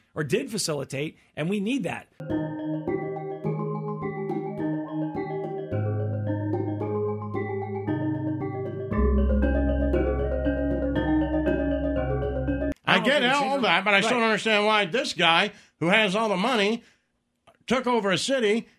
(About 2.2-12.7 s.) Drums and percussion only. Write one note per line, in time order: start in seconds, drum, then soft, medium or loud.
2.30 kendang high soft
2.30 kendang low soft
2.88 kendang high soft
2.88 kendang low soft
3.01 kendang slap soft
3.30 kendang slap soft
3.44 kendang high soft
3.59 kendang slap soft
4.02 kendang low soft
4.16 kendang slap soft
4.29 kendang high soft
4.44 kendang slap soft
4.58 kendang low soft
5.15 kendang high soft
5.15 kendang low soft
5.29 kendang slap soft
5.44 kendang high soft
5.57 kendang slap soft
5.71 kendang high soft
5.84 kendang slap soft
6.27 kendang low soft
6.39 kendang slap soft
6.53 kendang high soft
6.66 kendang slap soft
6.80 kendang high soft
6.80 kendang low soft
6.94 kendang slap soft
7.20 kendang slap soft
7.34 kendang high soft
7.34 kendang low soft
7.48 kendang slap soft
7.74 kendang slap soft
7.88 kendang high soft
8.02 kendang slap soft
8.15 kendang low soft
8.27 kendang slap soft
8.40 kendang low soft
8.53 kendang slap soft
8.66 kendang high soft
8.78 kendang slap soft
8.91 kendang low medium
9.30 kendang slap soft
9.43 kendang high soft
9.56 kendang slap soft
9.80 kendang slap soft
9.93 kendang high soft
10.19 kendang low soft
10.45 kendang low soft
10.58 kendang slap soft
10.71 kendang high soft
10.71 kendang low soft
10.83 kendang slap soft
10.96 kendang high soft
10.96 kendang low medium
11.34 kendang slap soft
11.47 kendang high soft
11.60 kendang slap soft
11.85 kendang slap soft
12.23 kendang low soft
12.48 kendang low soft
12.61 kendang slap soft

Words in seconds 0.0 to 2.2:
or did facilitate, and we need that.